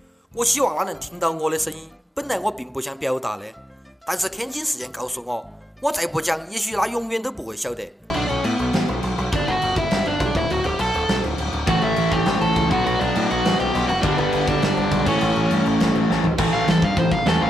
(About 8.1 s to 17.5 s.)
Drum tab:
CC |xxxxxxxx|xxxxxxxx|xxxxxxxx|xxxxxxxx|
SD |----o---|----o---|----o---|----o---|
FT |--------|--------|--------|--------|
BD |--------|o--o--oo|--------|o--o--oo|

CC |xxxxxxxx|xxxxxxxx|xxxxxx--|x-x-x-x-|
SD |----o---|----o---|----o-o-|--o---o-|
FT |--------|--------|-------o|--------|
BD |--------|o--o--oo|--------|o--ooo--|